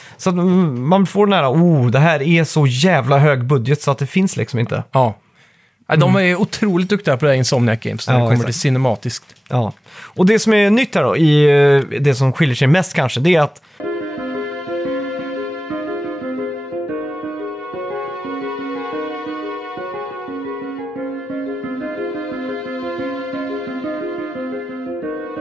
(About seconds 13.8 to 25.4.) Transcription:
13.80 16.68 F4 medium
13.80 14.00 F4 medium
13.80 14.06 G#4 medium
13.80 16.68 C5 medium
13.84 13.96 F4 medium
14.01 14.23 D#4 medium
14.01 14.13 F4 medium
14.17 14.40 C4 medium
14.17 14.30 F4 medium
14.17 14.40 C5 medium
14.34 14.46 F4 medium
14.34 14.57 G#4 medium
14.34 14.57 C5 medium
14.51 14.63 F4 medium
14.68 14.90 F4 medium
14.68 14.81 F4 medium
14.68 14.84 C5 medium
14.85 15.07 C#4 medium
14.85 14.97 F4 medium
14.85 15.08 C5 medium
15.02 15.14 F4 medium
15.19 15.41 C#4 medium
15.19 15.31 F4 medium
15.36 15.48 F4 medium
15.36 15.58 G#4 medium
15.53 15.65 F4 medium
15.69 15.92 D#4 medium
15.69 15.82 F4 medium
15.69 15.92 D#5 medium
15.87 15.99 F4 medium
15.87 16.09 F4 medium
15.87 16.09 G#4 medium
16.04 16.21 D#4 medium
16.04 16.16 F4 medium
16.21 16.43 C4 medium
16.21 16.33 F4 soft
16.21 16.43 C5 medium
16.37 16.50 F4 soft
16.37 16.60 G#4 medium
16.37 16.60 C5 medium
16.56 16.67 F4 soft
16.71 16.89 F4 medium
16.71 16.94 C5 medium
16.88 17.11 D#4 medium
16.88 20.75 F#4 medium
16.88 17.01 F#4 soft
16.88 17.11 A#4 medium
16.88 20.75 B4 medium
17.06 17.18 F#4 soft
17.23 17.45 D#4 medium
17.23 17.35 F#4 soft
17.39 17.52 F#4 soft
17.39 17.62 G#4 medium
17.57 17.69 F#4 medium
17.74 17.96 F#4 medium
17.74 17.86 F#4 medium
17.74 17.96 C#5 medium
17.90 18.03 F#4 medium
17.90 18.13 G#4 medium
18.08 18.30 F#4 medium
18.08 18.20 F#4 medium
18.25 18.47 C#4 medium
18.25 18.37 F#4 medium
18.25 18.47 A#4 medium
18.41 18.53 F#4 medium
18.41 18.63 G#4 medium
18.41 18.64 B4 medium
18.59 18.81 C#4 medium
18.59 18.70 F#4 medium
18.75 18.87 F#4 medium
18.75 18.97 G#4 medium
18.75 18.91 A#4 medium
18.92 19.14 D#4 medium
18.92 19.04 F#4 medium
18.92 19.14 A#4 medium
19.09 19.21 F#4 medium
19.26 19.48 D#4 medium
19.26 19.38 F#4 medium
19.42 19.55 F#4 medium
19.42 19.65 G#4 medium
19.60 19.72 F#4 medium
19.77 19.99 F#4 medium
19.77 19.89 F#4 medium
19.77 19.99 C#5 medium
19.94 20.06 F#4 medium
19.94 20.16 G#4 medium
20.11 20.33 F#4 medium
20.11 20.23 F#4 soft
20.28 20.50 C#4 medium
20.28 20.40 F#4 soft
20.28 20.50 A#4 medium
20.45 20.57 F#4 soft
20.45 20.67 G#4 medium
20.45 20.67 B4 medium
20.61 20.84 C#4 medium
20.61 20.74 F#4 soft
20.78 21.01 G#4 medium
20.78 21.01 A#4 medium
20.96 21.18 C#4 medium
20.96 24.82 F4 medium
20.96 21.08 F4 soft
20.96 24.82 C5 medium
20.96 21.18 C5 medium
21.13 21.25 F4 soft
21.30 21.52 C#4 medium
21.30 21.42 F4 soft
21.30 21.52 D#5 medium
21.46 21.59 F4 soft
21.46 21.69 G#4 medium
21.63 21.86 C4 medium
21.63 21.75 F4 medium
21.80 21.97 D#4 medium
21.80 21.92 F4 medium
21.80 22.03 D#5 medium
21.96 22.09 F4 medium
21.96 22.14 F4 medium
21.96 22.19 G#4 medium
22.14 22.36 D#4 medium
22.14 22.26 F4 medium
22.31 22.53 C4 medium
22.31 22.43 F4 medium
22.31 22.53 C5 medium
22.48 22.60 F4 medium
22.48 22.70 G#4 medium
22.48 22.70 C5 medium
22.65 22.87 C4 medium
22.65 22.77 F4 medium
22.82 23.04 F4 medium
22.82 22.94 F4 medium
22.82 22.98 C5 medium
22.99 23.21 C#4 medium
22.99 23.11 F4 medium
22.99 23.21 C5 medium
23.16 23.28 F4 medium
23.33 23.55 C#4 medium
23.33 23.45 F4 medium
23.33 23.55 D#5 medium
23.49 23.63 F4 medium
23.49 23.72 G#4 medium
23.67 23.83 C4 medium
23.67 23.79 F4 medium
23.84 24.06 D#4 medium
23.84 23.96 F4 medium
23.84 24.06 D#5 medium
24.01 24.23 F4 medium
24.01 24.13 F4 medium
24.01 24.23 G#4 medium
24.18 24.35 D#4 medium
24.18 24.30 F4 medium
24.34 24.57 C4 medium
24.34 24.46 F4 soft
24.34 24.57 C5 medium
24.51 24.64 F4 soft
24.51 24.74 G#4 medium
24.51 24.74 C5 medium
24.69 24.91 C4 medium
24.69 24.81 F4 soft
24.86 25.02 F4 medium
24.86 25.08 C5 medium
25.02 25.25 D#4 medium
25.02 25.41 F#4 medium
25.02 25.14 F#4 soft
25.02 25.24 A#4 medium
25.02 25.41 B4 medium
25.20 25.32 F#4 soft
25.36 25.41 D#4 medium
25.36 25.41 F#4 soft
25.36 25.41 C#5 medium

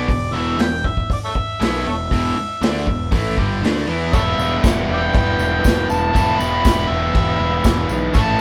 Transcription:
0.00 0.35 D5 loud
0.08 0.32 E1 medium
0.08 0.29 E2 medium
0.08 0.30 B2 medium
0.08 kick loud
0.08 open hi-hat soft
0.32 0.57 E1 medium
0.32 0.58 E2 medium
0.32 0.59 B2 medium
0.32 0.60 E3 loud
0.32 0.63 E5 medium
0.58 0.82 E1 medium
0.58 0.80 E2 medium
0.58 0.80 B2 medium
0.58 0.88 G5 loud
0.58 snare loud
0.58 open hi-hat medium
0.84 1.11 E5 medium
0.84 kick medium
0.97 kick medium
1.10 1.18 D5 medium
1.10 kick medium
1.10 open hi-hat medium
1.25 1.33 A4 medium
1.25 1.32 C#5 medium
1.25 1.83 E5 medium
1.35 muted picked electric bass stroke soft
1.35 muted overdriven electric guitar stroke medium
1.35 kick medium
1.60 1.84 B1 loud
1.60 1.85 B2 medium
1.60 1.85 F#3 medium
1.60 1.86 B3 medium
1.60 snare loud
1.60 open hi-hat medium
1.86 2.10 E1 medium
1.86 2.06 E2 medium
1.86 2.07 B2 medium
1.86 1.94 A4 medium
1.86 1.95 C#5 medium
1.86 3.60 E5 medium
2.11 2.35 E1 medium
2.11 2.36 E2 loud
2.11 2.36 B2 loud
2.11 2.36 E3 loud
2.11 kick medium
2.11 open hi-hat medium
2.37 muted picked electric bass stroke soft
2.37 muted overdriven electric guitar stroke medium
2.61 2.85 D2 loud
2.61 2.86 D3 medium
2.61 2.87 A3 loud
2.61 2.87 D4 loud
2.61 snare loud
2.61 open hi-hat medium
2.87 3.11 E1 medium
2.87 3.07 E2 medium
2.87 3.08 B2 medium
2.87 kick medium
3.12 3.36 A1 medium
3.12 3.37 A2 medium
3.12 3.37 E3 medium
3.12 3.38 A3 medium
3.12 kick loud
3.12 open hi-hat medium
3.37 3.61 G1 medium
3.37 3.62 G2 medium
3.37 3.62 D3 medium
3.37 3.63 G3 medium
3.37 kick medium
3.62 3.86 D2 loud
3.62 3.87 D3 medium
3.62 3.88 A3 medium
3.62 3.89 D4 medium
3.62 snare loud
3.62 open hi-hat medium
3.87 4.11 E2 medium
3.87 4.12 E3 medium
3.87 4.13 B3 medium
3.87 4.14 E4 loud
4.12 4.33 E1 loud
4.12 6.12 E2 loud
4.12 6.13 B2 loud
4.12 6.14 E3 loud
4.12 6.14 G3 loud
4.12 4.22 A4 medium
4.12 4.22 C#5 medium
4.12 4.60 E5 loud
4.12 kick loud
4.12 tambourine medium
4.12 crash medium
4.16 6.15 B3 loud
4.16 6.18 E4 loud
4.38 4.58 E1 medium
4.38 tambourine medium
4.64 4.83 E1 loud
4.64 kick loud
4.64 snare loud
4.64 tambourine medium
4.64 crash medium
4.89 5.09 E1 loud
4.93 5.00 D5 medium
4.93 5.02 E5 medium
4.93 5.15 G5 medium
5.14 5.34 E1 medium
5.14 5.87 G5 medium
5.14 kick loud
5.14 tambourine soft
5.14 crash medium
5.39 5.59 E1 medium
5.39 tambourine medium
5.64 5.84 E1 loud
5.64 kick loud
5.64 snare loud
5.64 tambourine loud
5.64 crash medium
5.90 6.10 E1 medium
5.90 6.41 A5 loud
5.90 tambourine medium
6.13 6.34 E1 loud
6.13 8.13 E2 medium
6.13 8.14 B2 loud
6.13 8.15 E3 loud
6.13 8.15 G3 medium
6.13 kick loud
6.13 tambourine medium
6.13 crash medium
6.18 8.16 B3 loud
6.18 8.19 E4 loud
6.39 6.60 E1 medium
6.39 6.90 B5 loud
6.39 tambourine medium
6.65 6.85 E1 medium
6.65 kick loud
6.65 snare loud
6.65 tambourine loud
6.65 crash medium
6.89 7.10 E1 medium
6.89 7.90 E5 medium
7.14 7.34 E1 medium
7.14 kick loud
7.14 tambourine soft
7.14 crash medium
7.40 7.59 E1 loud
7.64 7.84 E1 medium
7.64 kick loud
7.64 snare loud
7.64 tambourine loud
7.64 crash medium
7.89 8.10 B1 medium
7.89 tambourine medium
8.14 8.34 A1 loud
8.14 8.40 A2 loud
8.14 8.40 E3 loud
8.14 8.40 A3 loud
8.14 8.20 C#5 medium
8.14 8.22 E5 medium
8.14 8.40 A5 loud
8.14 kick loud
8.14 tambourine medium
8.14 crash medium
8.18 8.40 C#4 loud
8.18 8.40 E4 loud

